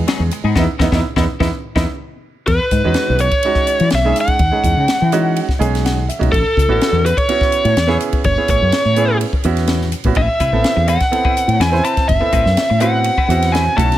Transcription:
Already playing: G#3 B3 D#4 G#4
0.08 F#3 B3 D#4 G#4, snare, ride
0.19 E2
0.31 muted clean electric guitar stroke, hi-hat pedal, ride
0.44 G#2 B3 D#4 G#4
0.55 E2 B3 D#4 E4, kick, snare
0.79 E2 B3 D#4 E4, kick, snare
0.92 E2 B3 D#4 E4, kick, snare
1.16 E2 B3 D#4 E4, kick, snare
1.40 E2 B3 D#4 E4, kick, snare
1.75 E2 B3 D#4 E4, kick, snare
2.47 E2 B4, kick, ride
2.71 G#2, kick, hi-hat pedal, ride
2.84 E2 G#3 C#4 D#4 F#4
2.94 snare, ride
3.09 B1
3.19 C#5, hi-hat pedal, ride
3.31 kick, ride
3.43 G#3 C#4 D#4 F#4, ride
3.55 kick, snare
3.67 hi-hat pedal, ride
3.80 E3, ride
3.90 B1, snare, ride
3.95 E5
4.05 G#3 C#4 D#4 G#4
4.16 snare, hi-hat pedal, ride
4.21 F#5
4.28 kick, ride
4.39 D#2, kick, ride
4.51 G#3 C#4 D#4 G#4
4.64 E2, kick, hi-hat pedal, ride
4.76 C#3
4.88 snare, ride
5.01 E3
5.12 G#3 C#4 D#4 F#4, hi-hat pedal, ride
5.36 ride
5.49 muted fretless electric bass stroke, kick, snare
5.59 B1 G#3 C#4 D#4 G#4, hi-hat pedal, ride
5.75 snare, ride
5.84 F#5, snare, ride
6.09 E5, hi-hat pedal, ride
6.19 B1 G#3 C#4 D#4 F#4, kick, ride
6.32 A1 A4, kick, ride
6.57 C#2, kick, hi-hat pedal, ride
6.68 A1 B3 C#4 E4 F#4
6.81 snare, ride
6.92 E2
7.06 B4, hi-hat pedal, ride
7.17 C#5, kick, ride
7.28 B3 C#4 E4 F#4, ride
7.41 kick, snare
7.52 hi-hat pedal, ride
7.65 A2, ride
7.76 E2, snare, ride
7.87 B3 C#4 E4 G#4, snare
8.00 hi-hat pedal, ride
8.13 kick, ride
8.24 F#1 C#5, kick, ride
8.37 B3 C#4 E4 G#4
8.48 A1 C#5, kick, hi-hat pedal, ride
8.62 F#2
8.72 snare, ride
8.85 A2
8.96 B3 C#4 E4 G#4, hi-hat pedal, ride
9.21 ride
9.33 muted fretless electric bass stroke, kick
9.44 E2 B3 C#4 E4 F#4, hi-hat pedal, ride
9.57 snare, ride
9.68 snare, ride
9.81 snare
9.92 hi-hat pedal, ride
10.04 A1 B3 C#4 E4 F#4, kick, ride
10.15 A1 C4 E4 B4 E5, kick, ride
10.40 C2 C4 E4 B4, kick, hi-hat pedal, ride
10.52 A1 B3 C4 E4 A4, muted clean electric guitar stroke
10.64 snare, ride
10.76 E2, muted clean electric guitar stroke
10.88 C4 E4 B4 F#5, hi-hat pedal, ride
11.00 muted clean electric guitar stroke, kick, snare, ride
11.11 B3 C4 E4 A4, muted clean electric guitar stroke, ride
11.25 C4 E4 B4, kick
11.36 muted clean electric guitar stroke, hi-hat pedal, ride
11.48 A2, ride
11.59 E2 C4 E4 B4 G#5, snare, ride
11.72 C4 E4 B4 C5, muted clean electric guitar stroke, snare
11.84 C4 E4 B4 A5, hi-hat pedal, ride
11.97 muted clean electric guitar stroke, kick, snare, ride
12.08 F#1 E5, kick, ride
12.20 B3 C4 E4 A4, muted clean electric guitar stroke
12.33 A1 C4 E4 B4, kick, hi-hat pedal, ride
12.45 F#2, muted clean electric guitar stroke, snare
12.57 snare, ride
12.70 A2, muted clean electric guitar stroke
12.80 B3 C4 E4 F#4 B4 F#5, hi-hat pedal, ride
12.93 muted clean electric guitar stroke
13.04 muted clean electric guitar stroke, ride
13.17 C4 E4 B4, muted fretless electric bass stroke, kick
13.28 E2 B3 C4 E4 F#4, hi-hat pedal, ride
13.42 snare, ride
13.52 C4 E4 B4 G#5, snare, ride
13.65 muted clean electric guitar stroke
13.76 B1 F#3 A3 C#4 E4 F#4 A4 A5, kick, hi-hat pedal, ride
13.90 muted clean electric guitar stroke, snare, ride

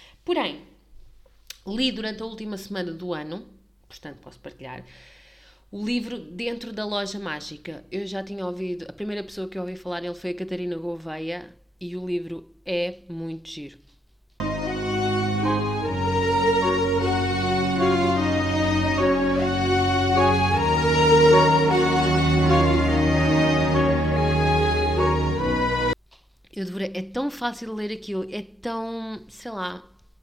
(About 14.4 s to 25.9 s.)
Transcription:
Already playing: G#1 G#2 C4 D#4 D#5
14.65 F#4 F#5
15.43 D#4 G#4 C5 G#5
15.84 F#1 F#2 F#3 C#4 A#4 A#5
16.62 F#4 C#5
17.02 F#4 F#5
17.80 F4 F#4 C#5 F5
18.18 D#4 D#5
18.98 C#4 F#4 C#5
19.39 F#4 F#5
20.17 F#4 G#4 C#5 G#5
20.56 D#2 D#3 F#3 C#4 A#4 A#5
21.32 F#4 C#5
21.71 F#4 F#5
22.49 F4 F#4 C#5 F5
22.88 D#4 D#5
23.74 C#4 F#4 C#5
24.17 G#4 G#5
24.97 F#4 A#4 C#5 A#5
25.01 A#5
25.37 B1 B2 B3 D#4 B4 B5

